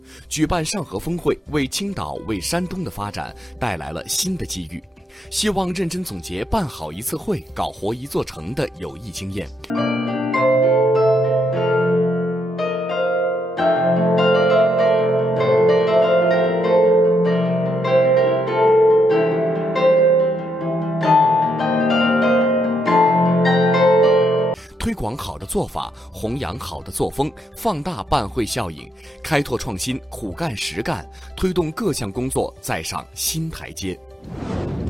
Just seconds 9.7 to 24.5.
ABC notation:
X:1
M:3/4
L:1/16
Q:1/4=98
K:F
V:1 name="Harp"
[dfgd'f']4 [cc']4 [ee']4 | [ff']6 [B_e]2 [cf]4 | [eg]4 [cf] [Bd] [ce]2 [Bd]4 | [Ac]2 [Bd] [ce] [cf]2 [GB]2 [Ac]4 |
[Bd]4 [Gc]2 [GB]2 [FA]4 | [EG]4 [Gc]8 | [K:Cdor] [ea]4 [eg]2 [df]2 [ce]4 | [ac']4 [gb]2 [Ac]2 [Bd]4 |]
V:2 name="Harp"
[=B,,DF]2 [DG]2 C,2 [FA]2 C,2 [C_B]2 | [F,,F,CA]12 | (3[F,,,F,,]2 C,2 A,2 (3C2 F2 C2 (3A,2 C,2 A,2 | (3[A,,,A,,]2 F,2 A,2 (3C2 F2 C2 (3A,2 F,2 A,2 |
(3[C,,C,]2 G,2 C2 (3E2 C2 E2 (3C2 G,2 C2 | (3[E,,,E,,]2 E,2 G,2 (3C2 G2 C2 (3G,2 E,2 G,2 | [K:Cdor] (3[E,,,E,,]2 B,,2 B,2 (3C2 G2 C2 (3B,2 B,,2 B,2 | (3[F,,,F,,]2 C,2 A,2 (3C2 F2 C2 (3A,2 C,2 A,2 |]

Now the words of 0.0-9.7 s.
举办上合峰会为青岛、为山东的发展带来了新的机遇。希望认真总结办好一次会、搞活一座城的有益经验，